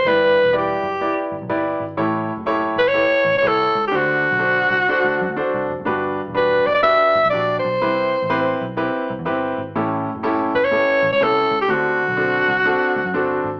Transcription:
X:1
M:4/4
L:1/16
Q:"Swing" 1/4=124
K:Ador
V:1 name="Alto saxophone"
B4 G6 z6 | z6 B ^c4 c A3 G | F12- F2 z2 | z4 B2 d d e4 d2 c2- |
c6 z8 z2 | z6 B ^c4 c A3 G | F12- F2 z2 |]
V:2 name="Grand piano"
[EGBd]2 z2 [EGBd]2 z2 [EGBd]2 z2 [EGBd]2 z2 | [EGA^c]2 z2 [EGAc]2 z2 [EGAc]2 z2 [EGAc]2 z2 | [DFAc]2 z2 [DFAc]2 z2 [DFAc]2 z2 [DFAc]2 z2 | [DFGB]2 z2 [DFGB]2 z2 [DFGB]2 z2 [DFGd]2 z2 |
[CEGB]2 z2 [CEGB]2 z2 [CEGB]2 z2 [CEGB]2 z2 | [^CEGA]2 z2 [CEGA]2 z2 [CEGA]2 z2 [CEGA]2 z2 | [CDFA]2 z2 [CDFA]2 z2 [CDFA]2 z2 [CDFA]2 z2 |]
V:3 name="Grand piano" clef=bass
G,,6 z8 z2 | A,,6 z8 z2 | D,6 z8 z2 | G,,6 z8 z2 |
C,6 z8 z2 | A,,6 z8 z2 | D,6 z8 z2 |]
V:4 name="Picked electric bass" clef=bass
G,,,3 E,,,3 F,,,3 z G,,, B,,, G,,,2 _A,,,2 | A,,,3 F,,,3 G,,,3 z A,,, ^C,, =C,,2 ^C,,2 | D,,3 B,,,3 C,,2 z D,, F,, D,, z C,, =F,,, ^F,,, | G,,,3 E,,,3 F,,,3 z G,,, B,,, _B,,,2 =B,,,2 |
C,,3 A,,,3 B,,,3 z C,, E,, G,,,2 _A,,,2 | A,,,3 F,,,3 G,,,3 z A,,, ^C,, =C,,2 ^C,,2 | D,,3 B,,,3 C,,3 z D,, F,, G,,,2 _A,,,2 |]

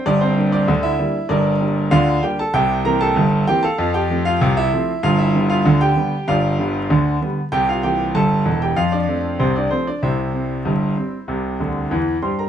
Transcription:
X:1
M:2/4
L:1/16
Q:1/4=96
K:Gdor
V:1 name="Grand piano"
[Dd] [Cc]2 [Dd]2 [Ee]3 | [DBd]4 [Fdf]2 [Gg] [Aa] | [Geg]2 [Bb] [Aa]3 [Gg] [Afa]- | [Afa] [Gg]2 [Ff]2 [Ee]3 |
[Ff] [Ee]2 [Ff]2 [Gg]3 | [Fdf]4 z4 | [Gg] [Ff] [Gg]2 [Aa]3 [Gg] | [Ff] [Dd]3 [Cc] [Dd] [Cc] [Dd] |
[Ece]8- | [Ece]6 [cc'] [Bb] |]
V:2 name="Grand piano" clef=bass
[G,,,G,,]2 [G,B,D]2 [D,,D,]2 [G,B,D]2 | [G,,,G,,]2 [G,B,D]2 [D,,D,]2 [G,B,D]2 | [C,,C,]2 [E,B,C]2 [G,,,G,,]2 [E,B,C]2 | [F,,F,]2 [F,A,C]2 [C,,C,]2 [F,A,C]2 |
[G,,,G,,]2 [D,G,=B,]2 [D,,D,]2 [D,G,B,]2 | [G,,,G,,]2 [D,G,=B,]2 [D,,D,]2 [D,G,B,]2 | [C,,C,]2 [E,B,C]2 [G,,,G,,]2 [E,,,E,,]2 | [F,,F,]2 [F,A,C]2 [C,,C,]2 [F,A,]2 |
[C,,C,]2 [G,C]2 [G,,,G,,]2 [G,C]2 | [C,,C,]2 [D,,D,]2 [E,,E,]2 [G,,G,]2 |]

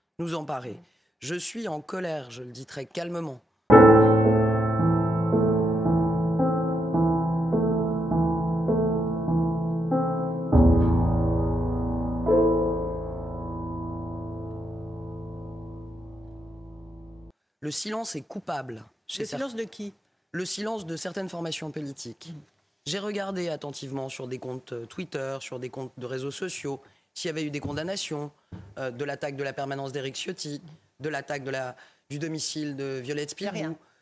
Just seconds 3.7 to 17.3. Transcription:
X:1
M:12/8
L:1/8
Q:3/8=35
K:Am
V:1 name="Grand piano"
[CA]8- [CA]3 z | z3 [EAc]8- [EAc] |]
V:2 name="Grand piano" clef=bass
A,, A, E, A, E, C E, A, E, A, E, C | [A,,,E,,]12 |]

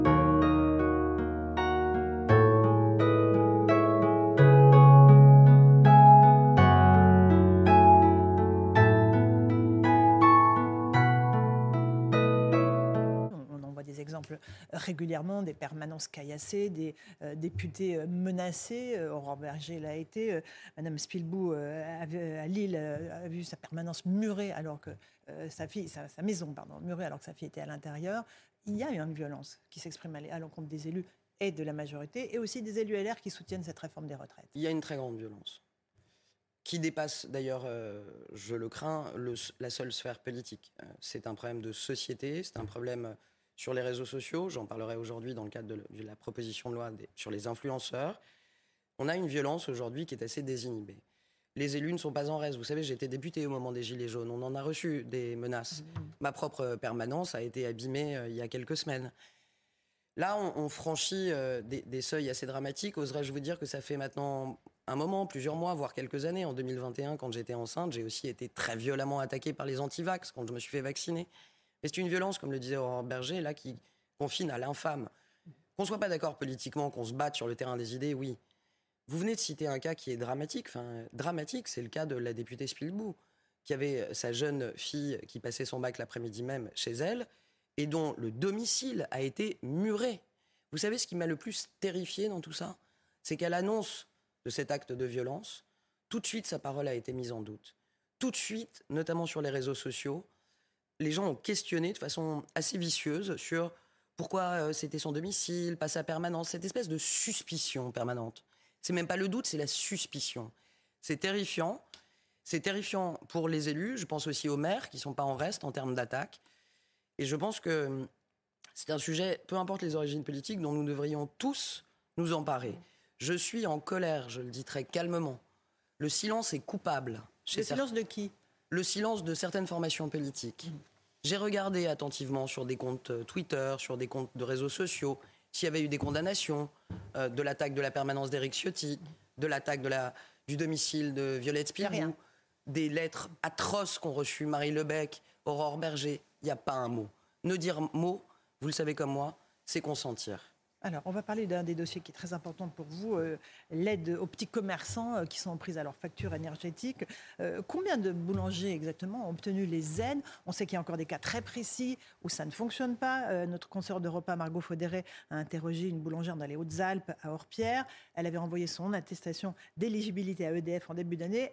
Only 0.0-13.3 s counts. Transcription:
X:1
M:3/4
L:1/8
Q:1/4=82
K:C#dor
V:1 name="Harp"
[FAcd] [Ad]3 [fa]2 | [=Ac]2 [Bd]2 [ce]2 | [GB] [Gc]3 [eg]2 | [K:Bmix] [cf]3 [eg]3 |
[ea]3 [gb] [ac']2 | [fb]3 [Bd] [ce]2 |]
V:2 name="Harp"
[D,,A,CD] A, F A, F A, | =A,, G, E G, E G, | C, B, G, B, G, B, | [K:Bmix] F,, A, E A, E A, |
A,, B, E B, E B, | B,, A, E A, E A, |]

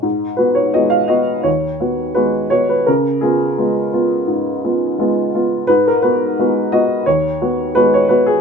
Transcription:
X:1
M:4/4
L:1/16
Q:1/4=86
K:G#dor
V:1 name="Upright piano"
z2 B c d e d2 c4 B2 c B | A2 G12- G2 | B A B4 d2 c4 B c B G |]
V:2 name="Upright piano"
G,,2 [B,F]2 [G,B,F]2 [B,F]2 D,,2 [B,F]2 [G,B,F]2 [B,F]2 | C,2 [B,E]2 [G,B,E]2 [B,E]2 G,,2 [B,E]2 [G,B,E]2 [B,E]2 | G,,2 [B,F]2 [G,B,F]2 [B,F]2 D,,2 [B,F]2 [G,B,F]2 [B,F]2 |]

